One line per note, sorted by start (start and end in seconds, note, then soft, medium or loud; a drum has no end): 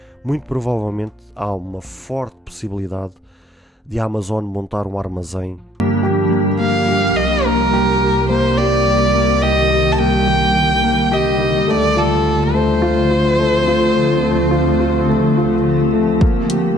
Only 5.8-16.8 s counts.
5.80 7.13 G1 medium
5.80 7.12 F3 medium
5.80 11.65 G3 medium
5.80 6.31 A#3 medium
5.80 11.65 A#3 medium
5.80 7.12 D4 medium
5.80 6.03 G4 medium
5.80 11.65 G4 medium
6.03 6.30 G4 medium
6.31 6.47 A#3 medium
6.59 6.86 A#3 medium
6.59 7.17 F5 medium
6.88 7.04 G4 medium
7.15 11.66 C2 medium
7.15 11.65 D#3 medium
7.15 9.40 C4 medium
7.15 7.46 D#5 medium
7.44 7.71 A#3 medium
7.44 8.29 A#4 medium
7.73 7.99 G4 medium
8.01 8.28 G4 medium
8.29 8.56 A#3 medium
8.29 8.59 C5 medium
8.57 8.74 G4 medium
8.57 9.44 D5 medium
9.15 9.42 A#3 medium
9.42 11.66 D3 medium
9.42 9.69 G4 medium
9.42 9.93 D#5 loud
9.71 9.98 G4 medium
9.92 10.00 A5 medium
9.99 10.26 A#3 medium
9.99 11.14 G5 loud
10.27 10.43 G4 medium
10.84 11.11 A#3 medium
11.12 11.38 G4 medium
11.12 11.72 D#5 medium
11.40 11.67 G4 medium
11.68 16.19 D2 medium
11.68 16.18 D3 medium
11.68 16.18 F3 medium
11.68 11.95 A3 medium
11.68 16.18 A3 medium
11.68 16.18 C4 medium
11.68 13.93 F4 medium
11.68 11.99 D5 medium
11.96 12.13 F4 medium
11.96 12.56 A4 medium
12.54 12.81 A3 medium
12.54 15.65 C5 medium
12.82 13.09 F4 medium
13.11 13.37 F4 medium
13.39 13.66 A3 medium
13.67 13.83 F4 medium
13.95 16.20 G4 medium
14.23 14.50 A3 medium
14.51 14.78 F4 medium
14.80 15.07 F4 medium
15.09 15.36 A3 medium
15.37 15.53 F4 medium
15.93 16.20 A3 medium
16.21 16.77 D#3 medium
16.21 16.77 G3 medium
16.21 16.49 A#3 medium
16.21 16.77 A#3 medium
16.21 16.77 C4 medium
16.21 16.77 G4 medium
16.21 kick medium
16.48 16.65 G4 medium
16.48 closed hi-hat medium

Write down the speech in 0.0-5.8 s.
Muito provavelmente há uma forte possibilidade de a Amazon montar um armazém